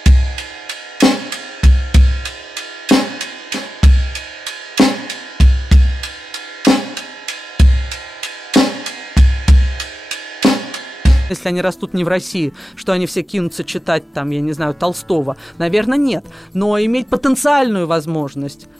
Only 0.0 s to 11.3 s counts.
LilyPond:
\new DrumStaff \with { instrumentName = "Drums" } \drummode { \time 12/8 \tempo 4. = 64 <bd cymr>8 cymr8 cymr8 <cymr sn>8 cymr8 <bd cymr>8 <bd cymr>8 cymr8 cymr8 <cymr sn>8 cymr8 <cymr sn>8 | <bd cymr>8 cymr8 cymr8 <cymr sn>8 cymr8 <bd cymr>8 <bd cymr>8 cymr8 cymr8 <cymr sn>8 cymr8 cymr8 | <bd cymr>8 cymr8 cymr8 <cymr sn>8 cymr8 <bd cymr>8 <bd cymr>8 cymr8 cymr8 <cymr sn>8 cymr8 <bd cymr sn>8 | }